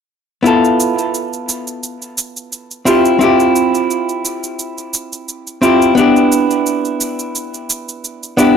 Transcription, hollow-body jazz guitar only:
0.43 2.82 B3 medium
0.43 2.82 E4 medium
0.43 2.83 F4 medium
0.47 2.84 A4 medium
2.85 3.17 C4 medium
2.85 3.17 E4 medium
2.85 3.18 F4 medium
2.85 3.18 G4 medium
3.19 5.58 C4 medium
3.19 5.58 E4 medium
3.19 5.59 F4 medium
3.23 5.60 G4 medium
5.62 5.93 C4 medium
5.62 5.93 E4 medium
5.62 5.94 F4 medium
5.62 5.94 G4 medium
5.95 8.34 B3 medium
5.95 8.34 D4 medium
5.95 8.35 E4 medium
5.99 8.36 G4 medium
8.37 8.56 B3 medium
8.37 8.56 D4 medium
8.37 8.56 E4 medium
8.37 8.56 G4 medium

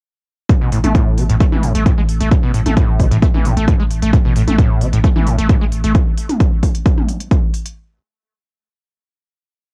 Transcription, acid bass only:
0.49 0.53 A2 loud
0.61 0.70 B2 medium
0.72 0.79 A2 medium
0.84 0.93 A3 medium
0.95 1.19 A2 medium
1.18 1.24 C3 medium
1.29 1.35 A2 medium
1.40 1.44 A3 loud
1.52 1.65 E3 medium
1.63 1.73 A2 loud
1.75 1.84 A3 medium
1.86 1.92 A2 medium
1.98 2.01 G#3 medium
2.20 2.29 A3 medium
2.31 2.35 A2 loud
2.43 2.52 B2 medium
2.54 2.61 A2 medium
2.66 2.75 A3 medium
2.77 3.01 A2 medium
3.00 3.06 C3 medium
3.11 3.17 A2 medium
3.22 3.26 A3 loud
3.34 3.47 E3 medium
3.45 3.55 A2 loud
3.57 3.66 A3 medium
3.68 3.74 A2 medium
3.80 3.83 G#3 medium
4.02 4.11 A3 medium
4.13 4.17 A2 loud
4.25 4.34 B2 medium
4.36 4.42 A2 medium
4.48 4.57 A3 medium
4.59 4.83 A2 medium
4.81 4.88 C3 medium
4.93 4.99 A2 medium
5.04 5.08 A3 loud
5.16 5.28 E3 medium
5.27 5.37 A2 loud
5.39 5.48 A3 medium
5.50 5.56 A2 medium
5.61 5.65 G#3 medium
5.84 5.93 A3 medium

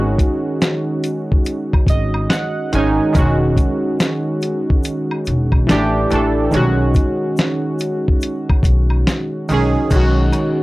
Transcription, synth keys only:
0.00 1.36 D#3 medium
0.00 1.36 G#3 medium
0.00 1.37 C#4 medium
0.00 1.38 F#4 medium
1.90 2.28 D#5 medium
2.30 2.69 F#5 medium
2.73 3.12 D#3 medium
2.73 3.13 G#3 medium
2.73 3.15 C#4 medium
2.73 3.13 G#5 medium
2.78 3.16 D#4 medium
3.13 4.74 D#3 medium
3.13 4.75 G#3 medium
3.13 4.76 C#4 medium
3.18 4.77 F#4 medium
5.67 6.08 E3 medium
5.67 6.09 A3 medium
5.67 6.09 D4 medium
5.72 6.10 G4 loud
6.11 6.51 E3 medium
6.11 6.52 A3 medium
6.11 6.52 D4 medium
6.15 6.53 A4 medium
6.51 8.12 D#3 medium
6.51 8.13 G#3 medium
6.51 8.14 C#4 medium
6.56 8.15 F#4 medium
9.49 9.89 D#3 medium
9.49 9.90 G#3 medium
9.49 9.90 C#4 medium
9.54 9.91 G#4 medium
9.90 10.62 D#3 medium
9.90 10.62 G#3 medium
9.90 10.62 C#4 medium
9.96 10.62 F#4 loud

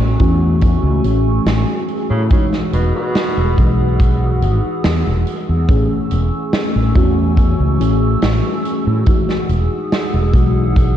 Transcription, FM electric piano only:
0.00 0.14 E3 medium
0.00 0.15 A3 medium
0.00 0.15 C#4 medium
0.00 0.16 G#4 medium
0.19 0.99 E3 medium
0.19 0.99 A3 medium
0.19 0.99 C#4 medium
0.19 1.00 F#4 loud
1.03 2.25 E3 medium
1.03 2.26 A3 medium
1.03 2.26 C#4 medium
1.03 2.27 G#4 medium
2.29 3.52 E3 medium
2.29 3.53 G#3 medium
2.29 3.53 D#4 medium
2.29 3.54 F#4 medium
3.56 5.63 E3 medium
3.56 5.64 G#3 medium
3.56 5.64 D#4 medium
3.56 5.65 F#4 medium
5.68 6.90 E3 medium
5.68 6.91 A3 medium
5.68 6.91 C#4 medium
5.68 6.92 G#4 medium
6.95 7.75 E3 medium
6.95 7.75 A3 medium
6.95 7.75 C#4 medium
6.95 7.76 F#4 loud
7.79 9.01 E3 medium
7.79 9.02 A3 medium
7.79 9.02 C#4 medium
7.79 9.03 G#4 medium
9.05 10.28 E3 medium
9.05 10.28 G#3 medium
9.05 10.29 D#4 medium
9.05 10.30 F#4 medium
10.32 10.96 E3 medium
10.32 10.96 G#3 medium
10.32 10.96 D#4 medium
10.32 10.96 F#4 medium

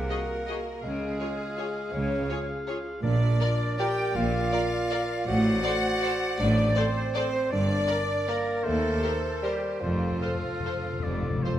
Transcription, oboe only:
0.00 0.54 F#5 medium
0.82 2.99 F5 medium
3.03 5.23 D5 medium
5.27 7.21 D5 medium
7.51 8.65 D5 medium
8.64 9.81 C5 medium
9.83 10.18 C5 medium
10.23 11.05 F5 medium
11.03 11.45 D5 medium
11.43 11.59 C5 medium

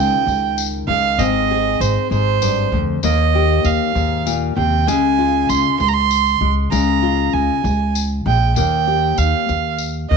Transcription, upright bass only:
0.00 0.11 C#2 medium
0.27 0.85 C#2 medium
0.88 1.17 C#2 medium
1.18 1.77 G#1 medium
1.80 1.95 G#1 medium
2.11 2.69 G#1 medium
2.72 3.01 D2 medium
3.03 3.62 D#2 medium
3.64 3.79 D#2 medium
3.95 4.54 D#2 medium
4.57 4.86 D#2 medium
4.88 5.46 C#2 medium
5.49 5.64 C#2 medium
5.80 6.38 C#2 medium
6.41 6.70 C#2 medium
6.72 7.30 C#2 medium
7.34 7.48 C#2 medium
7.64 8.22 C#2 medium
8.26 8.55 A#1 medium
8.57 9.15 D#2 medium
9.18 9.33 D#2 medium
9.49 10.08 D#2 medium
10.11 10.17 D#2 medium

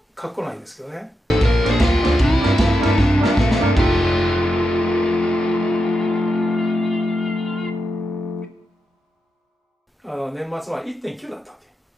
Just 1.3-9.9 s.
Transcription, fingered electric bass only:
1.42 1.57 A#1 medium
1.66 1.75 A#1 medium
1.81 1.96 D2 medium
2.05 2.14 D2 medium
2.20 2.35 C2 medium
2.45 2.54 G2 medium
2.59 2.74 G2 medium
2.85 2.93 G2 medium
2.98 3.22 G2 medium
3.37 3.53 A#2 medium
3.62 3.71 G2 medium
3.77 8.37 F1 medium

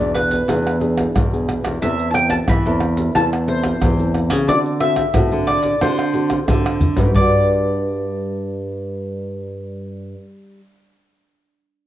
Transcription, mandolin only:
0.00 0.14 D5 medium
0.15 0.78 B4 medium
1.82 2.10 E5 loud
2.11 2.30 G5 medium
2.11 2.14 A5 medium
2.30 2.35 A5 medium
2.49 3.12 B5 loud
3.15 3.24 A5 loud
3.48 4.11 C5 medium
4.49 4.57 D5 loud
4.80 5.47 E5 loud
5.47 5.82 D5 medium
5.82 6.78 C5 medium
7.15 10.14 D5 medium

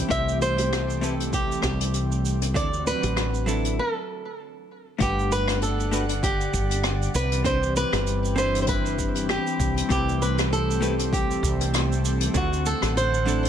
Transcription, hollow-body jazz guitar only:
0.09 0.98 A3 medium
0.09 0.99 C4 medium
0.09 0.99 E4 medium
0.09 1.00 G4 medium
0.09 1.00 C5 medium
1.01 1.14 A3 medium
1.01 1.14 C4 medium
1.01 1.14 E4 medium
1.01 1.14 G4 medium
1.01 1.15 B4 medium
2.54 2.67 F#3 medium
2.54 2.67 C4 medium
2.54 2.67 D4 medium
2.54 2.67 E4 medium
2.54 2.68 A4 medium
3.46 3.77 F#3 medium
3.46 3.78 C4 medium
3.46 3.78 D4 medium
3.46 3.78 E4 medium
3.46 3.78 A4 loud
4.98 5.88 A3 medium
4.98 5.88 D4 medium
4.98 5.89 G4 medium
4.98 5.90 B4 medium
4.98 5.89 F#5 medium
5.91 6.04 A3 medium
5.91 6.04 D4 medium
5.91 6.04 F#4 medium
5.91 6.04 G4 medium
5.91 6.05 B4 medium
7.44 7.57 C4 medium
7.44 7.57 D4 medium
7.44 7.57 E4 medium
7.44 7.58 G4 medium
7.44 7.58 B4 medium
8.36 9.86 C4 loud
8.36 9.87 D4 medium
8.36 9.87 E4 medium
8.36 9.88 G4 medium
8.36 9.88 B4 loud
9.89 10.78 A3 medium
9.89 10.78 C4 medium
9.89 10.79 E4 medium
9.89 10.79 G4 medium
9.89 10.80 B4 loud
10.80 10.93 A3 medium
10.80 10.94 C4 medium
10.80 10.94 E4 medium
10.80 10.94 G4 medium
10.80 10.94 B4 loud
12.34 12.47 F#3 medium
12.34 12.47 C4 medium
12.34 12.47 D4 medium
12.34 12.47 E4 medium
12.34 12.47 A4 medium
13.26 13.48 F#3 loud
13.26 13.48 C4 medium
13.26 13.48 D4 medium
13.26 13.48 E4 medium
13.26 13.48 A4 loud

